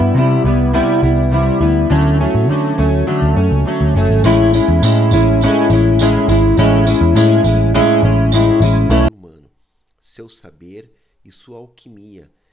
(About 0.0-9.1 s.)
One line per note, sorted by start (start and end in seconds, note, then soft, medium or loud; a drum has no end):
0.00 0.12 G2 medium
0.00 0.16 G3 soft
0.00 0.16 B3 medium
0.00 0.15 E4 medium
0.15 0.38 C3 medium
0.15 0.45 C3 medium
0.15 0.45 G3 medium
0.15 0.45 B3 medium
0.15 0.44 E4 medium
0.44 0.79 C2 medium
0.44 0.73 G3 soft
0.44 0.73 B3 soft
0.44 0.74 E4 soft
0.74 1.03 C3 medium
0.74 1.03 G3 medium
0.74 1.03 B3 medium
0.74 1.02 E4 medium
1.03 1.49 C2 medium
1.03 1.31 G3 soft
1.03 1.32 B3 medium
1.03 1.32 E4 medium
1.31 1.61 C3 medium
1.31 1.61 G3 medium
1.31 1.61 B3 medium
1.31 1.60 E4 medium
1.61 1.84 D2 medium
1.61 1.90 G3 soft
1.61 1.90 B3 medium
1.61 1.90 E4 medium
1.90 2.26 D2 medium
1.90 2.19 D3 medium
1.90 2.19 F#3 medium
1.90 2.20 A3 medium
1.90 2.19 C#4 medium
2.20 2.49 F#3 soft
2.20 2.49 A3 medium
2.20 2.49 C#4 medium
2.35 2.49 A2 medium
2.49 2.72 D3 medium
2.49 2.78 D3 medium
2.49 2.79 F#3 medium
2.49 2.78 A3 medium
2.49 2.77 C#4 medium
2.78 3.02 D2 medium
2.78 3.06 F#3 soft
2.78 3.07 A3 soft
2.78 3.07 C#4 medium
3.07 3.36 D3 medium
3.07 3.36 F#3 medium
3.07 3.37 A3 medium
3.07 3.35 C#4 medium
3.22 3.34 D2 medium
3.36 3.48 F#2 medium
3.36 3.66 F#3 soft
3.36 3.66 A3 soft
3.36 3.66 C#4 medium
3.51 3.63 C#2 medium
3.66 3.95 D3 medium
3.66 3.95 F#3 medium
3.66 3.96 A3 medium
3.66 3.95 C#4 medium
3.81 3.92 D2 medium
3.95 4.07 F#1 medium
3.95 4.24 F#3 soft
3.95 4.25 A3 soft
3.95 4.24 C#4 soft
4.09 4.21 G#1 medium
4.24 4.59 A1 loud
4.24 4.53 A2 medium
4.24 4.54 G#3 medium
4.24 4.53 C#4 medium
4.24 4.52 E4 medium
4.24 tambourine soft
4.53 4.82 G#3 soft
4.53 4.83 C#4 medium
4.53 4.83 E4 medium
4.53 tambourine soft
4.68 4.80 E2 medium
4.82 5.13 A2 loud
4.82 5.12 A2 medium
4.82 5.12 G#3 medium
4.82 5.12 C#4 medium
4.82 5.12 E4 medium
4.82 tambourine loud
5.11 5.46 A1 medium
5.11 5.42 C#4 medium
5.11 5.42 E4 medium
5.11 tambourine soft
5.15 5.42 G#3 soft
5.41 5.71 A2 medium
5.41 5.71 G#3 loud
5.41 5.71 C#4 loud
5.41 5.70 E4 medium
5.41 tambourine soft
5.70 6.17 A1 loud
5.70 6.00 G#3 soft
5.70 6.00 C#4 soft
5.70 6.00 E4 medium
5.70 tambourine soft
5.99 6.29 A2 medium
5.99 6.29 G#3 medium
5.99 6.29 C#4 medium
5.99 6.28 E4 medium
5.99 tambourine medium
6.28 6.52 G#1 loud
6.28 6.58 G#3 soft
6.28 6.58 C#4 soft
6.28 6.58 E4 medium
6.28 tambourine soft
6.57 6.93 A1 loud
6.57 6.87 A2 medium
6.57 6.87 G#3 medium
6.57 6.86 C#4 medium
6.57 6.85 E4 loud
6.57 tambourine soft
6.86 7.15 G#3 medium
6.86 7.16 C#4 medium
6.86 7.16 E4 medium
6.86 tambourine soft
7.01 7.13 E2 medium
7.15 7.45 A2 medium
7.15 7.39 A2 medium
7.15 7.45 G#3 medium
7.15 7.44 C#4 medium
7.15 7.43 E4 medium
7.15 tambourine medium
7.44 7.79 A1 medium
7.44 7.73 G#3 soft
7.44 7.74 C#4 medium
7.44 7.74 E4 medium
7.44 tambourine soft
7.74 8.03 A2 medium
7.74 8.03 G#3 medium
7.74 8.04 C#4 loud
7.74 8.02 E4 loud
7.74 tambourine soft
8.03 8.50 A1 medium
8.03 8.33 G#3 soft
8.03 8.33 C#4 medium
8.03 8.32 E4 medium
8.32 8.62 A2 medium
8.32 8.62 G#3 medium
8.32 8.62 C#4 medium
8.32 8.61 E4 medium
8.32 tambourine medium
8.61 8.84 A1 loud
8.61 8.91 C#4 medium
8.61 8.90 E4 medium
8.61 tambourine soft
8.65 8.90 G#3 soft
8.89 9.08 B1 loud
8.89 9.08 B2 medium
8.89 9.08 A3 medium
8.89 9.08 C#4 medium
8.89 9.08 E4 loud
8.89 tambourine soft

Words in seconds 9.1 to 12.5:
humano, seu saber e sua alquimia